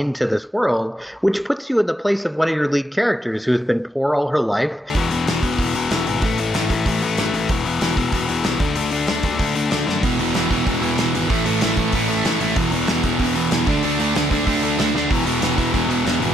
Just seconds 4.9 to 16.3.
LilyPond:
<<
  \new Staff \with { instrumentName = "Distorted electric guitar" } { \clef bass \time 4/4 \key d \mixolydian \tempo 4 = 189 r1 | r1 | r1 | r1 |
<e, b, e>8 <e, b, e>8 <e, b, e>8 <e, b, e>8 <e, b, e>8 <e, b, e>8 <e, b, e>8 <e, b, e>8 | <a, e a>8 <a, e a>8 <a, e a>8 <a, e a>8 <a, e a>8 <a, e a>8 <a, e a>8 <a, e a>8 | <e, b, e>8 <e, b, e>8 <e, b, e>8 <e, b, e>8 <e, b, e>8 <e, b, e>8 <e, b, e>8 <d a d'>8 | <d a d'>8 <d a d'>8 <d a d'>8 <d a d'>8 <d a d'>8 <d a d'>8 <d a d'>8 <d a d'>8 |
<e, b, e>8 <e, b, e>8 <e, b, e>8 <e, b, e>8 <e, b, e>8 <e, b, e>8 <e, b, e>8 <e, b, e>8 | }
  \new Staff \with { instrumentName = "Overdriven electric guitar" } { \clef bass \time 4/4 \key d \mixolydian <e, b, e>8 <e, b, e>8 <e, b, e>8 <e, b, e>8 <e, b, e>8 <e, b, e>8 <e, b, e>8 <e, b, e>8 | <a, e a>8 <a, e a>8 <a, e a>8 <a, e a>8 <a, e a>8 <a, e a>8 <a, e a>8 <a, e a>8 | <e, b, e>8 <e, b, e>8 <e, b, e>8 <e, b, e>8 <e, b, e>8 <e, b, e>8 <e, b, e>8 <d a d'>8 | <d a d'>8 <d a d'>8 <d a d'>8 <d a d'>8 <d a d'>8 <d a d'>8 <d a d'>8 <d a d'>8 |
<e, b, e>8 <e, b, e>8 <e, b, e>8 <e, b, e>8 <e, b, e>8 <e, b, e>8 <e, b, e>8 <e, b, e>8 | <a, e a>8 <a, e a>8 <a, e a>8 <a, e a>8 <a, e a>8 <a, e a>8 <a, e a>8 <a, e a>8 | <e, b, e>8 <e, b, e>8 <e, b, e>8 <e, b, e>8 <e, b, e>8 <e, b, e>8 <e, b, e>8 <d a d'>8 | <d a d'>8 <d a d'>8 <d a d'>8 <d a d'>8 <d a d'>8 <d a d'>8 <d a d'>8 <d a d'>8 |
<e, b, e>8 <e, b, e>8 <e, b, e>8 <e, b, e>8 <e, b, e>8 <e, b, e>8 <e, b, e>8 <e, b, e>8 | }
  \new Staff \with { instrumentName = "Picked electric bass" } { \clef bass \time 4/4 \key d \mixolydian e,,4 e,,8 e,,8 e,,4 e,,8 gis,,8 | a,,4 a,,8 a,,8 a,,4 a,,8 a,,8 | e,,4 e,,8 e,,8 e,,4 c,8 d,8 | d,4 d,8 d,8 d,4 d,8 fis,8 |
e,,4 e,,8 e,,8 e,,4 e,,8 gis,,8 | a,,4 a,,8 a,,8 a,,4 a,,8 a,,8 | e,,4 e,,8 e,,8 e,,4 e,8 d,8 | d,4 d,8 d,8 d,4 d,8 d,8 |
e,,4 e,,8 e,,8 e,,4 e,,8 gis,,8 | }
  \new DrumStaff \with { instrumentName = "Drums" } \drummode { \time 4/4 <hho bd>8 hho8 <hho sn>8 <hho bd>8 <hho bd>8 hho8 <hho sn>8 hho8 | <hho bd>8 hho8 <hho sn>8 <hho bd>8 <hho bd>8 hho8 <hho sn>8 hho8 | <hho bd>8 hho8 <hho sn>8 <hho bd>8 <hho bd>8 hho8 <hho sn>8 <hho bd>8 | hho8 hho8 <hho sn>8 <hho bd>8 <hho bd>8 hho8 <hho sn>8 sn8 |
<hho bd>8 hho8 <hho sn>8 <hho bd>8 <hho bd>8 hho8 <hho sn>8 hho8 | <hho bd>8 hho8 <hho sn>8 <hho bd>8 <hho bd>8 hho8 <hho sn>8 hho8 | <hho bd>8 hho8 <hho sn>8 <hho bd>8 <hho bd>8 hho8 <hho sn>8 <hho bd>8 | hho8 hho8 <hho sn>8 <hho bd>8 <hho bd>8 hho8 <hho sn>8 sn8 |
<hho bd>8 hho8 <hho sn>8 <hho bd>8 <hho bd>8 hho8 <hho sn>8 hho8 | }
>>